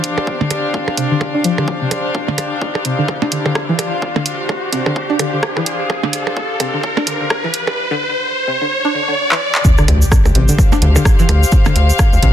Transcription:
0.00 7.77 D4 medium
0.00 7.77 G4 medium
0.00 7.77 C5 medium
0.00 7.77 F5 medium
0.00 closed hi-hat medium
0.00 riser medium
0.18 percussion blips soft
0.27 kick loud
0.41 0.45 D3 loud
0.41 percussion blips medium
0.51 closed hi-hat medium
0.51 percussion blips soft
0.74 kick loud
0.88 percussion blips soft
0.97 1.06 C3 medium
0.97 kick medium
0.97 closed hi-hat medium
1.11 1.15 D3 medium
1.21 kick loud
1.21 percussion blips soft
1.35 1.39 D4 loud
1.44 1.50 F3 loud
1.44 closed hi-hat medium
1.58 1.64 D3 medium
1.58 percussion blips soft
1.68 kick loud
1.81 1.86 C3 medium
1.91 closed hi-hat loud
1.91 percussion blips soft
2.15 kick loud
2.28 2.33 D3 loud
2.28 percussion blips medium
2.38 closed hi-hat medium
2.38 percussion blips soft
2.62 kick loud
2.75 percussion blips soft
2.85 2.94 C3 medium
2.85 closed hi-hat medium
2.99 3.03 D3 medium
3.08 kick loud
3.08 percussion blips soft
3.22 3.26 D4 loud
3.22 percussion blips medium
3.32 3.38 D3 medium
3.32 kick medium
3.32 closed hi-hat medium
3.46 3.52 D3 medium
3.46 percussion blips soft
3.55 kick loud
3.55 cross-stick loud
3.69 3.72 E3 loud
3.79 closed hi-hat medium
3.79 percussion blips soft
4.02 kick loud
4.16 4.20 D3 loud
4.16 percussion blips soft
4.16 percussion blips medium
4.26 closed hi-hat medium
4.49 kick loud
4.49 percussion blips soft
4.73 4.81 C3 medium
4.73 kick medium
4.73 closed hi-hat medium
4.86 4.91 D3 medium
4.86 percussion blips soft
4.96 kick loud
5.10 5.14 D4 loud
5.19 5.25 D3 medium
5.19 closed hi-hat medium
5.19 percussion blips soft
5.33 5.39 D3 medium
5.43 kick loud
5.43 cross-stick loud
5.57 5.59 E3 loud
5.57 percussion blips soft
5.66 closed hi-hat medium
5.90 kick loud
5.90 percussion blips soft
6.03 6.08 D3 loud
6.03 percussion blips medium
6.13 closed hi-hat medium
6.27 percussion blips soft
6.37 kick loud
6.60 6.69 C3 medium
6.60 closed hi-hat medium
6.60 percussion blips soft
6.74 6.78 D3 medium
6.83 kick loud
6.97 7.01 D4 loud
6.97 percussion blips soft
6.97 percussion blips medium
7.07 7.13 D3 medium
7.07 kick medium
7.07 closed hi-hat medium
7.21 7.27 D3 medium
7.30 kick loud
7.30 cross-stick loud
7.30 percussion blips soft
7.44 7.47 E3 loud
7.54 closed hi-hat medium
7.67 percussion blips soft
7.91 7.95 D3 loud
8.48 8.56 C3 medium
8.61 8.66 D3 medium
8.85 8.89 D4 loud
8.94 9.00 D3 medium
9.08 9.14 D3 medium
9.32 9.34 E3 loud
9.32 clap medium
9.55 clap loud
9.65 12.33 G4 medium
9.65 kick loud
9.65 impact medium
9.65 shaker medium
9.78 9.83 D3 loud
9.78 cross-stick medium
9.78 shaker soft
9.88 10.04 D2 loud
9.88 closed hi-hat medium
9.88 percussion blips soft
10.02 shaker medium
10.12 kick loud
10.12 cross-stick loud
10.12 shaker medium
10.25 10.31 D2 medium
10.25 percussion blips soft
10.25 shaker soft
10.32 10.51 A1 medium
10.32 10.44 C3 medium
10.32 12.33 C5 medium
10.32 closed hi-hat medium
10.48 10.53 D3 medium
10.48 shaker medium
10.58 12.33 F5 medium
10.58 kick loud
10.58 percussion blips soft
10.58 shaker medium
10.72 10.76 D4 loud
10.72 percussion blips medium
10.72 shaker soft
10.82 10.98 D2 loud
10.82 10.88 D3 medium
10.82 closed hi-hat medium
10.96 11.02 D3 medium
10.96 percussion blips soft
10.96 shaker medium
11.05 kick loud
11.05 cross-stick loud
11.05 shaker medium
11.19 11.22 E3 loud
11.19 shaker soft
11.29 11.45 D2 medium
11.29 closed hi-hat medium
11.29 percussion blips soft
11.43 shaker medium
11.52 kick loud
11.52 shaker medium
11.65 11.70 D3 loud
11.65 cross-stick medium
11.65 percussion blips soft
11.65 percussion blips medium
11.65 shaker soft
11.76 11.92 D2 loud
11.76 closed hi-hat loud
11.90 shaker medium
11.99 kick loud
11.99 cross-stick loud
11.99 percussion blips soft
11.99 shaker medium
12.13 12.19 D2 medium
12.13 shaker soft
12.23 12.33 A1 medium
12.23 12.31 C3 medium
12.23 kick medium
12.23 closed hi-hat loud

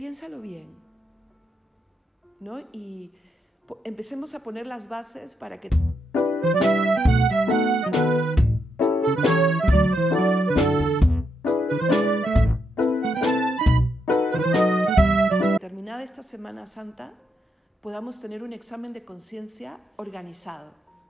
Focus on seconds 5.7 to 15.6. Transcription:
5.71 5.87 E2 medium
5.71 kick medium
5.71 closed hi-hat soft
6.14 6.38 D4 medium
6.14 6.39 E4 medium
6.14 6.39 G4 medium
6.14 6.39 B4 medium
6.14 closed hi-hat soft
6.43 6.51 E3 medium
6.43 6.52 C5 medium
6.54 6.62 F#3 medium
6.54 6.63 D5 medium
6.60 6.83 D4 medium
6.60 6.83 E4 medium
6.60 6.84 G4 medium
6.60 6.84 B4 medium
6.60 6.96 E5 medium
6.60 snare medium
6.60 closed hi-hat soft
6.64 6.94 G3 medium
6.96 7.05 B3 medium
6.96 7.06 G5 medium
7.05 7.20 B1 medium
7.05 7.28 A3 medium
7.05 7.30 F#5 medium
7.05 kick medium
7.05 closed hi-hat soft
7.30 7.49 G3 medium
7.30 7.51 E5 medium
7.47 7.71 B3 medium
7.47 7.71 D#4 medium
7.47 7.71 F#4 medium
7.47 7.72 A4 medium
7.47 7.84 F#5 medium
7.47 closed hi-hat soft
7.52 7.82 A3 medium
7.83 7.90 F#3 medium
7.83 7.88 D#5 medium
7.92 8.15 B3 medium
7.92 8.16 D#4 medium
7.92 8.16 F#4 medium
7.92 8.16 A4 medium
7.92 8.34 B4 medium
7.92 snare medium
7.92 closed hi-hat soft
7.96 8.35 D#3 medium
8.37 8.52 A1 loud
8.37 kick medium
8.37 closed hi-hat soft
8.79 9.03 C#4 medium
8.79 9.03 E4 medium
8.79 9.04 G4 medium
8.79 9.04 A4 medium
8.79 closed hi-hat soft
9.03 9.15 C#3 medium
9.03 9.14 A4 medium
9.16 9.25 D3 medium
9.16 9.25 B4 medium
9.23 9.47 C#4 medium
9.23 9.46 E4 medium
9.23 9.47 G4 medium
9.23 9.47 A4 medium
9.23 9.60 C#5 medium
9.23 snare medium
9.23 closed hi-hat soft
9.28 9.57 E3 medium
9.60 9.70 G3 medium
9.60 9.69 E5 medium
9.68 9.83 D2 medium
9.68 9.93 D5 medium
9.68 kick medium
9.68 closed hi-hat soft
9.73 9.92 F#3 medium
9.92 10.13 C5 medium
9.97 10.14 E3 medium
10.10 10.35 D4 medium
10.10 10.35 E4 medium
10.10 10.35 F#4 medium
10.10 10.35 A4 medium
10.10 10.48 D5 medium
10.10 closed hi-hat soft
10.18 10.47 F#3 medium
10.48 10.58 D3 medium
10.48 10.58 B4 medium
10.55 10.78 F#2 medium
10.55 10.80 D4 medium
10.55 10.80 E4 medium
10.55 10.80 F#4 soft
10.55 10.80 A4 medium
10.55 10.99 A4 medium
10.55 snare medium
10.55 closed hi-hat soft
10.60 11.00 D3 soft
10.79 10.99 E2 medium
11.01 11.17 E2 loud
11.01 kick medium
11.01 closed hi-hat soft
11.44 11.69 D4 medium
11.44 11.69 E4 medium
11.44 11.69 G#4 medium
11.44 11.69 B4 medium
11.44 closed hi-hat soft
11.69 11.80 D3 medium
11.69 11.80 B4 medium
11.79 11.90 E3 medium
11.79 11.90 C5 medium
11.89 12.23 G#3 medium
11.89 12.13 D4 medium
11.89 12.13 E4 medium
11.89 12.13 G#4 medium
11.89 12.14 B4 medium
11.89 12.24 D5 medium
11.89 snare medium
11.89 closed hi-hat soft
12.23 12.46 A3 medium
12.23 12.44 E5 medium
12.35 12.50 A1 loud
12.35 kick medium
12.35 closed hi-hat soft
12.77 13.01 C4 medium
12.77 13.01 E4 medium
12.77 13.01 A4 medium
12.77 13.01 B4 medium
12.77 closed hi-hat soft
13.03 13.12 A3 medium
13.03 13.13 F#5 medium
13.14 13.24 B3 medium
13.14 13.23 G5 medium
13.21 13.44 C4 medium
13.21 13.44 E4 soft
13.21 13.44 A4 medium
13.21 13.45 B4 medium
13.21 snare medium
13.21 closed hi-hat soft
13.27 13.56 C4 medium
13.27 13.58 A5 medium
13.59 13.78 D#4 medium
13.59 13.77 B5 medium
13.66 13.81 B1 medium
13.66 kick medium
13.66 closed hi-hat soft
14.08 14.31 D#4 medium
14.08 14.32 F#4 medium
14.08 14.32 A4 medium
14.08 14.32 B4 medium
14.08 closed hi-hat soft
14.31 14.36 D#3 medium
14.31 14.34 B4 medium
14.31 14.37 C5 medium
14.36 14.42 D#3 medium
14.36 14.38 E3 medium
14.36 14.43 B4 medium
14.43 14.54 E3 medium
14.43 14.52 C5 medium
14.52 14.76 D#4 medium
14.52 14.76 F#4 medium
14.52 14.77 A4 medium
14.52 14.77 B4 medium
14.52 14.87 D#5 medium
14.52 snare soft
14.52 closed hi-hat soft
14.56 14.86 F#3 medium
14.87 14.97 A3 medium
14.87 14.97 F#5 medium
14.97 15.12 E2 medium
14.97 15.29 G3 medium
14.97 15.32 E5 loud
14.97 kick medium
14.97 closed hi-hat soft
15.31 15.41 F#3 medium
15.31 15.41 D5 medium
15.39 15.58 D4 medium
15.39 15.58 E4 medium
15.39 15.58 G4 soft
15.39 15.58 B4 medium
15.39 15.58 E5 medium
15.39 closed hi-hat soft
15.44 15.58 G3 medium

